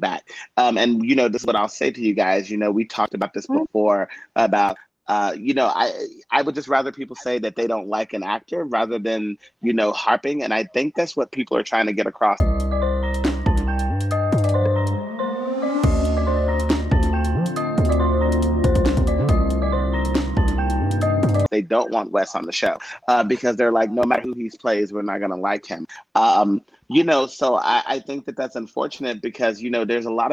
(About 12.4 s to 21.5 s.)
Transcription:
12.40 13.42 C2 loud
12.40 12.70 D#5 medium
12.40 12.69 D#6 loud
12.60 closed hi-hat medium
12.71 12.79 D5 medium
12.71 12.79 D6 medium
12.82 12.98 C5 medium
12.82 12.98 C6 medium
13.03 13.19 A#5 medium
13.03 13.20 A#6 medium
13.14 closed hi-hat medium
13.25 snare loud
13.25 clap medium
13.46 13.91 C2 loud
13.46 13.62 A5 medium
13.46 13.63 A6 medium
13.46 kick medium
13.57 closed hi-hat medium
13.67 14.08 G5 medium
13.67 14.08 G6 medium
13.79 closed hi-hat medium
13.89 14.30 G2 loud
14.01 closed hi-hat medium
14.11 14.42 D#5 medium
14.11 14.42 D#6 loud
14.11 closed hi-hat medium
14.11 riser medium
14.32 14.95 G2 loud
14.32 closed hi-hat soft
14.38 closed hi-hat medium
14.44 14.52 D5 medium
14.44 14.51 D6 medium
14.44 closed hi-hat medium
14.49 closed hi-hat medium
14.54 14.71 C5 medium
14.54 14.70 C6 loud
14.65 cross-stick medium
14.76 14.92 A#5 medium
14.76 14.92 A#6 medium
14.87 closed hi-hat medium
15.19 15.60 C5 medium
15.19 15.59 C6 medium
15.62 15.79 D5 medium
15.62 15.78 D6 medium
15.83 16.87 D2 loud
15.83 19.25 D3 medium
15.83 19.25 A3 medium
15.83 19.25 C4 medium
15.83 19.25 F4 loud
15.83 16.15 D#5 medium
15.83 16.15 D#6 loud
15.83 kick loud
15.83 closed hi-hat medium
15.83 crash loud
16.05 closed hi-hat medium
16.17 16.25 D5 medium
16.17 16.24 D6 medium
16.27 16.43 C5 medium
16.27 16.43 C6 medium
16.48 16.64 A#5 medium
16.48 16.65 A#6 medium
16.60 closed hi-hat medium
16.70 snare loud
16.70 clap medium
16.91 17.36 D2 loud
16.91 17.08 A5 medium
16.91 17.08 A6 medium
16.91 kick loud
17.03 closed hi-hat medium
17.13 17.54 G5 medium
17.13 17.54 G6 medium
17.25 closed hi-hat medium
17.35 17.45 F3 loud
17.46 closed hi-hat medium
17.56 17.88 D#5 medium
17.56 17.87 D#6 loud
17.56 closed hi-hat medium
17.78 18.61 D2 loud
17.78 closed hi-hat soft
17.85 closed hi-hat medium
17.89 17.97 D5 medium
17.89 17.97 D6 medium
17.89 closed hi-hat medium
18.00 18.16 C5 medium
18.00 18.16 C6 loud
18.21 18.37 A#5 medium
18.21 18.38 A#6 medium
18.32 closed hi-hat medium
18.42 closed hi-hat medium
18.64 18.75 D2 loud
18.64 19.05 C5 medium
18.64 19.05 C6 medium
18.64 kick loud
18.64 closed hi-hat medium
18.75 18.96 C2 loud
18.75 kick loud
18.75 closed hi-hat medium
18.86 snare loud
18.86 clap loud
18.97 19.20 D2 loud
18.97 kick loud
18.97 closed hi-hat medium
19.07 19.24 D5 medium
19.07 19.23 D6 medium
19.07 closed hi-hat medium
19.19 19.28 D3 loud
19.29 20.33 C2 loud
19.29 21.46 C3 medium
19.29 21.46 G3 medium
19.29 21.46 A#3 medium
19.29 21.46 D#4 loud
19.29 19.60 D#5 medium
19.29 19.60 D#6 loud
19.29 kick loud
19.29 closed hi-hat medium
19.50 closed hi-hat medium
19.62 19.70 D5 medium
19.62 19.69 D6 medium
19.72 19.89 C5 medium
19.72 19.88 C6 medium
19.93 20.10 A#5 medium
19.93 20.10 A#6 medium
20.05 closed hi-hat medium
20.15 snare loud
20.15 clap medium
20.37 20.81 C2 loud
20.37 20.53 A5 medium
20.37 20.53 A6 medium
20.37 kick loud
20.48 closed hi-hat medium
20.58 20.99 G5 medium
20.58 20.99 G6 medium
20.70 closed hi-hat medium
20.80 21.21 G2 loud
20.91 closed hi-hat medium
21.01 21.33 D#5 medium
21.01 21.33 D#6 loud
21.01 closed hi-hat medium
21.23 21.46 G2 loud
21.23 closed hi-hat soft
21.29 closed hi-hat medium
21.34 21.43 D5 medium
21.34 21.42 D6 medium
21.34 closed hi-hat medium
21.40 closed hi-hat medium

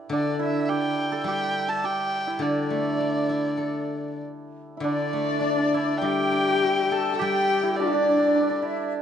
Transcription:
0.00 0.12 D4 soft
0.00 0.39 E4 medium
0.00 0.69 G4 medium
0.09 1.83 D3 medium
0.09 2.42 D4 medium
0.09 0.39 D5 medium
0.39 2.27 E4 medium
0.39 0.71 E5 medium
0.69 1.27 G4 medium
0.69 1.26 G5 medium
1.12 1.68 A4 medium
1.24 2.99 G3 medium
1.24 1.84 G4 medium
1.24 1.70 G5 medium
1.68 4.61 A4 medium
1.68 1.87 A5 medium
1.84 4.98 G4 medium
1.84 2.44 G5 medium
2.27 4.77 E4 medium
2.39 4.20 D3 medium
2.39 4.84 D4 medium
2.39 4.22 D5 medium
2.70 3.90 A3 soft
3.00 4.22 D4 soft
3.29 4.53 E4 soft
3.57 4.82 A4 soft
4.76 5.74 E4 soft
4.76 4.84 E5 soft
4.80 6.61 D3 medium
4.80 6.05 D4 medium
4.80 7.79 D4 medium
4.80 6.06 D5 medium
4.80 5.99 D5 medium
5.13 6.32 A3 soft
5.41 6.30 D4 soft
5.74 6.92 E4 soft
5.74 7.63 E4 medium
5.98 7.20 G3 medium
5.98 7.17 G5 medium
6.02 7.19 G4 medium
6.02 7.21 G4 medium
6.02 6.93 G5 medium
6.32 7.49 D4 soft
6.63 7.79 G4 soft
6.91 7.13 A4 medium
6.91 8.07 A4 soft
6.91 7.24 A5 medium
7.14 9.01 A4 medium
7.14 7.78 G5 medium
7.19 8.93 G3 medium
7.19 9.01 G4 medium
7.19 7.80 G4 medium
7.19 7.77 G5 medium
7.63 8.62 E4 medium
7.76 8.93 D4 medium
7.76 7.87 D4 medium
7.76 8.92 D5 medium
7.76 8.67 D5 medium
7.87 7.94 D4 soft
7.94 8.02 D4 medium
8.03 8.08 D4 soft
8.09 8.14 D4 soft
8.14 8.19 D4 soft
8.19 8.27 D4 soft
8.28 8.34 D4 soft
8.35 8.43 D4 medium
8.43 8.50 D4 soft
8.50 9.01 D4 medium
8.62 9.01 E4 medium
8.62 8.93 E5 medium

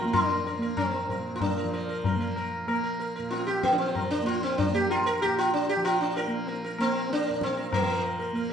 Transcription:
0.00 1.10 A#2 medium
0.00 1.63 F3 medium
0.00 0.05 A#3 medium
0.00 0.13 F4 loud
0.00 0.27 A#4 soft
0.05 0.58 A#3 medium
0.13 0.76 D4 loud
0.13 tabla na medium
0.13 tabla ge medium
0.30 0.45 A#4 soft
0.45 0.61 A#4 soft
0.45 tabla te medium
0.58 2.16 A#3 medium
0.58 0.91 A#4 soft
0.77 1.35 C4 medium
0.77 tabla na medium
0.77 tabla ge medium
0.94 1.09 A#4 soft
1.09 3.19 A#2 medium
1.09 1.39 A#4 soft
1.09 tabla ge medium
1.36 1.41 F4 medium
1.40 2.33 D4 medium
1.40 tabla tin medium
1.40 tabla ge loud
1.57 1.72 A#4 soft
1.63 3.70 F3 medium
1.73 1.88 A#4 soft
1.89 2.04 A#4 soft
2.04 2.19 A#4 soft
2.04 tabla tin medium
2.04 tabla ge medium
2.16 2.67 A#3 medium
2.21 2.36 A#4 soft
2.36 2.67 A#4 soft
2.36 tabla na medium
2.67 4.22 A#3 medium
2.67 2.82 A#4 soft
2.67 tabla na medium
2.84 2.98 A#4 soft
3.00 3.15 A#4 soft
3.16 5.25 A#2 medium
3.16 3.46 A#4 soft
3.31 3.48 F4 medium
3.31 tabla te medium
3.47 3.64 G4 medium
3.47 tabla te medium
3.63 3.74 A#3 medium
3.63 tabla ke medium
3.70 5.76 F3 medium
3.70 3.78 D4 medium
3.78 4.10 C4 medium
3.78 tabla te medium
3.95 4.25 A#4 soft
3.95 tabla tin medium
3.95 tabla ge medium
4.11 4.26 D4 medium
4.22 4.73 A#3 medium
4.22 4.43 F4 medium
4.43 4.58 C4 medium
4.58 4.75 D4 loud
4.58 tabla tin medium
4.58 tabla ge medium
4.73 6.27 A#3 medium
4.73 4.90 G4 loud
4.90 5.06 F4 medium
4.90 tabla na medium
5.06 5.22 A#4 loud
5.22 7.30 A#2 medium
5.22 5.38 G4 loud
5.22 tabla na medium
5.38 5.53 F4 loud
5.54 5.70 D4 medium
5.69 5.86 G4 loud
5.76 7.81 F3 medium
5.85 6.00 F4 loud
5.85 tabla na medium
6.01 6.17 D4 medium
6.16 6.31 A#4 medium
6.16 tabla na medium
6.27 6.79 A#3 medium
6.47 6.63 A#4 soft
6.47 tabla te medium
6.64 6.93 A#4 soft
6.79 8.33 A#3 medium
6.79 7.12 C4 loud
6.79 tabla na medium
6.95 7.24 A#4 soft
7.10 7.43 D4 loud
7.10 tabla te medium
7.27 8.52 A#2 medium
7.27 7.56 A#4 soft
7.41 7.75 C4 loud
7.41 tabla ke medium
7.57 7.86 A#4 soft
7.73 8.03 A#3 medium
7.73 tabla na loud
7.73 tabla ge loud
7.81 8.52 F3 medium
7.87 8.02 A#4 soft
8.04 8.18 A#4 soft
8.19 8.34 A#4 soft
8.33 8.52 A#3 medium
8.33 8.49 A#4 soft

